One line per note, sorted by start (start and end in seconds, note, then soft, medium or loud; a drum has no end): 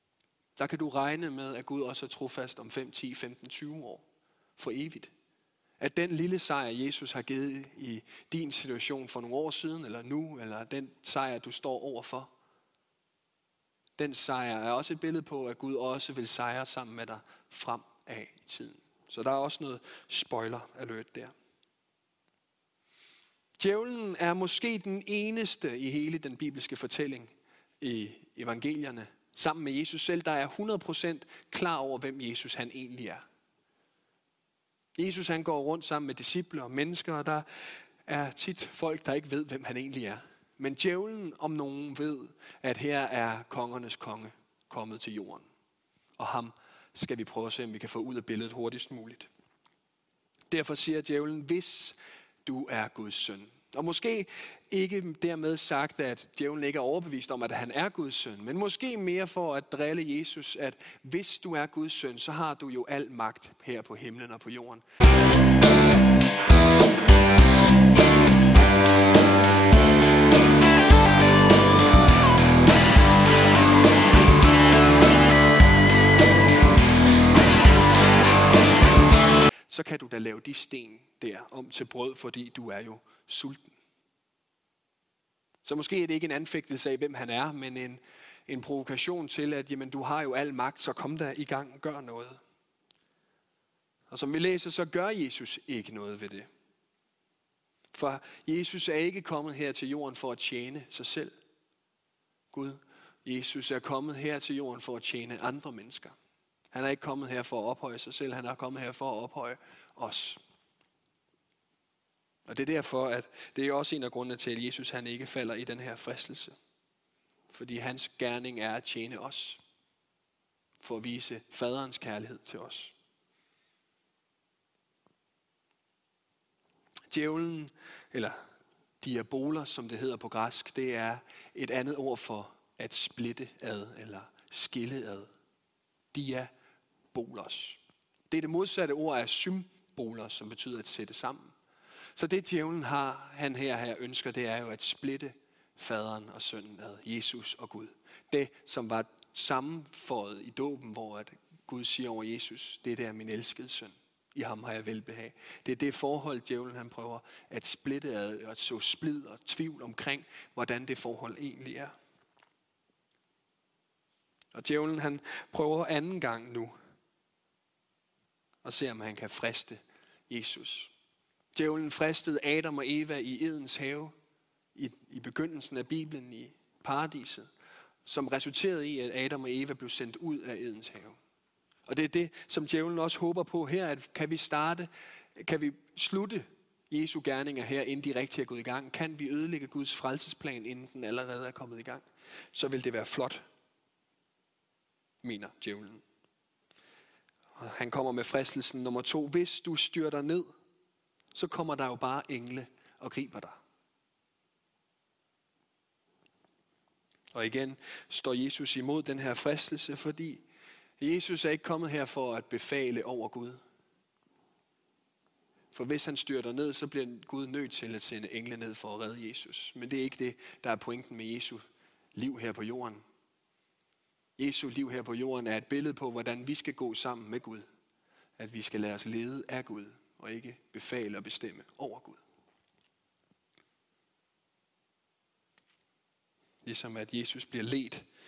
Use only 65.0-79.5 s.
65.03 65.31 C2 medium
65.03 65.32 C3 medium
65.03 65.33 G3 loud
65.03 65.33 C4 loud
65.03 kick loud
65.03 ride medium
65.33 65.60 C2 medium
65.33 65.57 C3 medium
65.33 65.57 G3 medium
65.33 ride medium
65.62 65.90 D2 medium
65.62 65.91 D3 medium
65.62 65.91 A3 loud
65.62 65.91 D4 loud
65.62 snare loud
65.62 ride medium
65.91 66.20 C2 medium
65.91 66.15 C3 medium
65.91 66.15 G3 medium
65.91 ride medium
66.21 ride medium
66.50 66.77 E2 medium
66.50 66.79 E3 medium
66.50 66.79 B3 loud
66.50 66.80 E4 loud
66.50 kick loud
66.50 ride medium
66.79 muted distorted electric guitar stroke medium
66.79 muted overdriven electric guitar stroke medium
66.79 muted fingered electric bass stroke soft
66.79 snare loud
66.79 ride medium
67.08 67.36 G2 medium
67.08 67.37 G3 medium
67.08 67.38 D4 medium
67.08 67.38 G4 medium
67.08 kick loud
67.08 ride medium
67.38 67.66 C2 medium
67.38 67.65 C3 medium
67.38 67.65 G3 medium
67.38 67.67 C4 medium
67.38 kick loud
67.38 ride medium
67.66 67.95 C2 medium
67.66 67.91 C3 medium
67.66 67.91 G3 medium
67.66 ride medium
67.96 68.25 D2 medium
67.96 68.25 D3 medium
67.96 68.25 A3 medium
67.96 68.26 D4 medium
67.96 snare loud
67.96 ride medium
68.26 68.54 C2 medium
68.26 68.50 C3 medium
68.26 68.50 G3 medium
68.26 ride medium
68.55 69.69 G2 medium
68.55 69.72 G3 medium
68.55 69.72 D4 medium
68.55 69.73 G4 loud
68.55 kick medium
68.55 ride medium
68.86 ride medium
69.14 snare loud
69.14 ride medium
69.44 ride medium
69.72 70.77 D2 medium
69.72 69.99 D3 medium
69.72 69.99 A3 medium
69.72 kick loud
69.72 crash loud
70.02 70.29 D3 medium
70.02 70.29 A3 medium
70.02 ride medium
70.31 70.58 D3 medium
70.31 70.58 B3 medium
70.31 snare loud
70.31 ride medium
70.61 70.88 D3 medium
70.61 70.88 A3 medium
70.61 70.77 E4 medium
70.61 ride medium
70.77 70.91 G4 medium
70.90 71.82 G1 medium
70.90 71.17 G2 medium
70.90 71.17 D3 medium
70.90 71.05 A4 medium
70.90 kick medium
70.90 ride medium
71.05 71.20 G4 medium
71.19 71.46 G2 medium
71.19 71.46 D3 medium
71.19 72.35 D5 medium
71.19 ride medium
71.49 71.76 G2 medium
71.49 71.76 E3 medium
71.49 snare loud
71.49 ride medium
71.79 72.05 G2 medium
71.79 72.06 D3 medium
71.79 ride medium
71.94 72.07 B1 medium
71.94 kick medium
72.08 72.86 E1 medium
72.08 72.35 E2 medium
72.08 72.35 B2 medium
72.08 kick medium
72.08 ride medium
72.37 72.64 E2 medium
72.37 72.64 B2 medium
72.37 ride medium
72.67 72.93 E2 medium
72.67 72.94 C#3 medium
72.67 72.97 D4 medium
72.67 72.97 B4 medium
72.67 snare loud
72.67 ride medium
72.96 74.00 G1 medium
72.96 73.23 G2 medium
72.96 73.23 D3 medium
72.96 73.25 D4 medium
72.96 73.26 B4 medium
72.96 kick loud
72.96 ride medium
73.26 73.52 G2 medium
73.26 73.53 D3 medium
73.26 73.54 D4 medium
73.26 73.54 B4 medium
73.26 ride medium
73.55 73.82 G2 medium
73.55 73.82 D3 medium
73.55 73.82 B4 medium
73.55 73.84 D5 medium
73.55 ride medium
73.84 74.12 G2 medium
73.84 74.12 E3 medium
73.84 74.12 B4 medium
73.84 74.14 D5 medium
73.84 snare loud
73.84 ride medium
74.13 74.27 D2 medium
74.13 74.41 G2 medium
74.13 74.41 D3 medium
74.13 74.41 B4 medium
74.13 74.43 D5 medium
74.13 kick medium
74.13 ride medium
74.28 74.41 D2 medium
74.28 kick medium
74.42 75.47 D2 medium
74.42 74.70 D3 medium
74.42 74.70 A3 medium
74.42 74.71 B4 medium
74.42 74.72 E5 medium
74.42 kick medium
74.42 ride medium
74.72 74.99 D3 medium
74.72 75.00 A3 medium
74.72 75.00 B4 medium
74.72 75.01 E5 medium
74.72 ride medium
75.01 75.28 D3 medium
75.01 75.29 B3 medium
75.01 75.29 B4 medium
75.01 75.30 E5 medium
75.01 snare loud
75.01 ride medium
75.31 75.57 D3 medium
75.31 75.57 A3 medium
75.31 77.03 B5 medium
75.31 ride medium
75.60 76.52 G1 medium
75.60 75.87 G2 medium
75.60 75.87 D3 medium
75.60 kick loud
75.60 ride medium
75.88 76.15 G2 medium
75.88 76.16 D3 medium
75.88 ride medium
76.18 76.45 G2 medium
76.18 76.45 E3 medium
76.18 snare loud
76.18 ride medium
76.48 76.74 G2 medium
76.48 76.75 D3 medium
76.48 ride medium
76.63 76.76 F#1 medium
76.63 kick medium
76.77 77.55 E1 medium
76.77 77.04 E2 medium
76.77 77.04 B2 medium
76.77 kick medium
76.77 ride medium
77.06 77.33 E2 medium
77.06 77.33 B2 medium
77.06 ride medium
77.35 77.63 E2 medium
77.35 77.63 C#3 medium
77.35 77.64 D4 medium
77.35 77.64 B4 medium
77.35 snare loud
77.35 ride medium
77.65 78.69 G1 medium
77.65 77.92 G2 medium
77.65 77.92 D3 medium
77.65 77.93 D4 medium
77.65 77.94 B4 medium
77.65 kick loud
77.65 ride medium
77.94 78.21 G2 medium
77.94 78.22 D3 medium
77.94 78.22 D4 medium
77.94 78.23 B4 medium
77.94 ride medium
78.24 78.50 G2 medium
78.24 78.51 D3 medium
78.24 78.52 B4 medium
78.24 78.53 D5 medium
78.24 ride medium
78.53 78.80 G2 medium
78.53 78.80 E3 medium
78.53 78.81 B4 medium
78.53 78.83 D5 medium
78.53 snare loud
78.53 ride medium
78.82 78.96 D2 medium
78.82 79.09 G2 medium
78.82 79.10 D3 medium
78.82 79.11 B4 medium
78.82 79.13 D5 medium
78.82 kick medium
78.82 ride medium
78.97 79.10 D2 medium
78.97 kick medium
79.12 79.49 D2 medium
79.12 79.38 D3 medium
79.12 79.39 A3 medium
79.12 79.40 B4 medium
79.12 79.41 E5 medium
79.12 kick medium
79.12 ride medium
79.41 79.49 D3 medium
79.41 79.49 A3 medium
79.41 79.49 B4 medium
79.41 79.49 E5 medium
79.41 ride medium